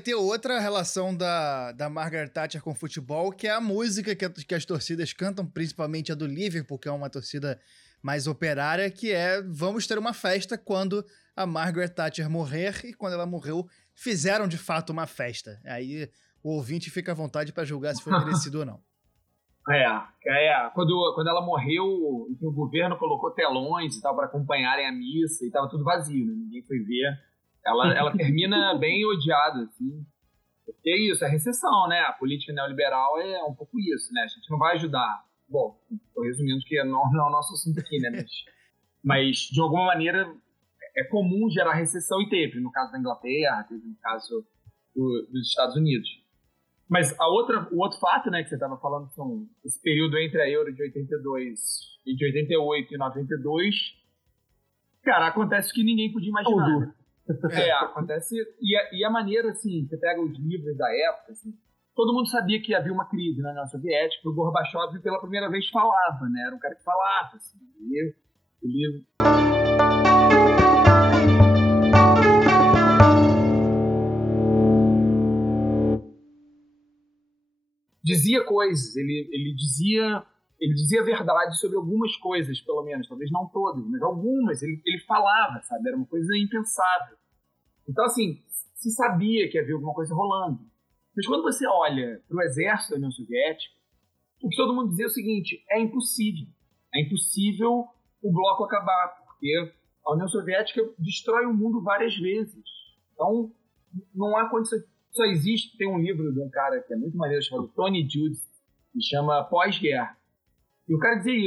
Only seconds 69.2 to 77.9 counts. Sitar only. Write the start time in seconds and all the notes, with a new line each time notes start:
Already playing: D5
69.24 D4
69.37 D5
69.52 D5
69.65 D5
69.79 D5
69.90 D5
70.05 F#4
70.18 D5
70.30 G#4
70.46 D5
70.58 F#4
70.74 D5
70.84 E4
71.01 D5
71.12 D4
71.28 D5
71.41 D5
71.55 D5
71.82 D5
71.95 F#4
72.15 A4
72.22 G#4
72.41 G#4
72.48 F#4
72.61 D5
72.75 E4
72.89 D5
73.02 D4